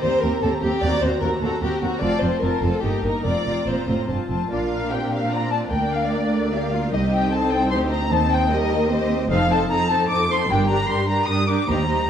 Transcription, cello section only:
0.04 0.12 D#2 soft
0.23 0.31 D#2 soft
0.42 0.50 D#2 soft
0.63 0.71 D#2 soft
0.83 0.91 D#2 soft
1.02 1.10 D#2 soft
1.22 1.30 D#2 soft
1.43 1.51 D#2 soft
1.62 1.70 D#2 soft
1.82 1.90 D#2 soft
2.02 2.10 F2 soft
2.22 2.30 F2 soft
2.42 2.50 F2 soft
2.63 2.71 F2 soft
2.83 2.91 G2 soft
3.03 3.11 G2 soft
3.25 3.33 F2 soft
3.46 3.54 F2 soft
3.68 3.87 A#2 soft
3.89 4.10 A2 soft
4.09 4.17 G2 soft
4.30 4.51 F2 soft
4.50 5.68 A#2 soft
5.73 6.91 D2 soft
6.94 7.71 C2 soft
7.73 8.12 D2 soft
8.11 9.30 D#2 soft
9.30 9.65 F2 soft
9.68 10.04 F2 soft
10.09 10.44 F2 medium
10.48 10.83 G2 medium
10.88 11.23 G2 soft
11.27 11.63 G2 medium
11.67 12.03 D#2 soft

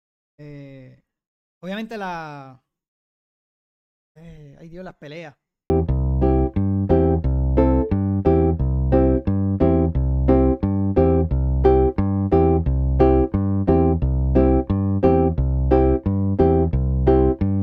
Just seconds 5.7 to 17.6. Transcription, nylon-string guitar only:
6.21 6.45 C4 medium
6.21 6.46 E4 medium
6.21 6.46 G4 medium
6.89 7.13 C4 medium
6.89 7.14 E4 medium
6.89 7.14 G4 medium
7.57 7.81 C4 medium
7.57 7.81 E4 medium
7.57 7.81 A4 medium
8.25 8.49 C4 medium
8.25 8.49 E4 medium
8.25 8.49 G4 medium
8.92 9.16 C4 medium
8.92 9.17 E4 medium
8.92 9.17 G4 medium
9.60 9.84 C4 medium
9.60 9.84 E4 medium
9.60 9.85 G4 medium
10.28 10.52 C4 medium
10.28 10.52 E4 medium
10.28 10.52 G4 medium
10.96 11.20 C4 medium
10.96 11.20 E4 medium
10.96 11.20 G4 medium
11.64 11.88 C4 medium
11.64 11.88 E4 medium
11.64 11.88 G4 medium
12.32 12.55 C4 medium
12.32 12.55 E4 medium
12.32 12.56 G4 medium
12.99 13.23 C4 medium
12.99 13.23 E4 medium
12.99 13.24 G4 medium
13.67 13.91 C4 medium
13.67 13.91 E4 medium
13.67 13.92 G4 medium
14.35 14.59 C4 medium
14.35 14.59 E4 medium
14.35 14.59 G4 medium
15.03 15.27 C4 medium
15.03 15.27 E4 medium
15.03 15.27 G4 medium
15.71 15.95 C4 medium
15.71 15.95 E4 medium
15.71 15.95 G4 medium
16.39 16.63 C4 medium
16.39 16.63 E4 medium
16.39 16.63 G4 medium
17.07 17.31 C4 medium
17.07 17.31 E4 medium
17.07 17.31 G4 medium

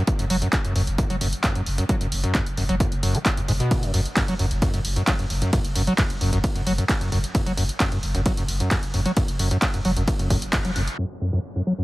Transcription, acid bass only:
0.19 0.25 F#2 medium
0.30 0.37 F#3 medium
0.42 0.48 F#2 medium
0.65 0.74 F#2 medium
0.76 0.82 F#2 loud
0.98 1.05 F#2 medium
1.10 1.16 F#3 medium
1.21 1.28 F#2 medium
1.44 1.53 F#2 medium
1.55 1.62 F#2 loud
1.78 1.84 F#2 medium
1.89 1.96 F#3 medium
2.01 2.07 F#2 medium
2.24 2.33 F#2 medium
2.57 2.64 F#2 medium
2.69 2.75 F#3 medium
2.80 2.87 F#2 medium
3.03 3.16 F#2 loud
3.15 3.18 F#3 loud
3.37 3.41 E2 medium
3.48 3.52 G#2 loud
3.60 3.84 B2 medium
3.83 3.92 F#2 medium
3.94 4.00 F#2 loud
4.17 4.23 F#2 medium
4.28 4.34 F#3 medium
4.39 4.46 F#2 medium
4.62 4.72 F#2 medium
4.74 4.80 F#2 loud
4.96 5.02 F#2 medium
5.08 5.14 F#3 medium
5.19 5.25 F#2 medium
5.42 5.51 F#2 medium
5.53 5.59 F#2 loud
5.76 5.82 F#2 medium
5.87 5.93 F#3 medium
5.98 6.05 F#2 medium
6.21 6.31 F#2 medium
6.33 6.39 F#2 loud
6.55 6.62 F#2 medium
6.67 6.73 F#3 medium
6.78 6.84 F#2 medium
7.01 7.10 F#2 medium
7.12 7.18 F#2 loud
7.35 7.41 F#2 medium
7.46 7.52 F#3 medium
7.57 7.64 F#2 medium
7.80 7.90 F#2 medium
7.92 7.98 F#2 loud
8.15 8.21 F#2 medium
8.26 8.32 F#3 medium
8.37 8.43 F#2 medium
8.60 8.69 F#2 medium
8.94 9.00 F#2 medium
9.06 9.12 F#3 medium
9.17 9.23 F#2 medium
9.39 9.49 F#2 medium
9.51 9.57 F#2 loud
9.74 9.80 F#2 medium
9.85 9.91 F#3 medium
9.97 10.03 F#2 medium
10.19 10.28 F#2 medium
10.30 10.37 F#2 loud
10.53 10.59 F#2 medium
10.65 10.71 F#3 medium
10.76 10.82 F#2 medium
10.98 11.05 F#2 medium
11.21 11.31 F#2 medium
11.33 11.39 F#2 medium
11.56 11.62 F#2 medium
11.67 11.73 F#3 medium
11.78 11.84 F#2 medium

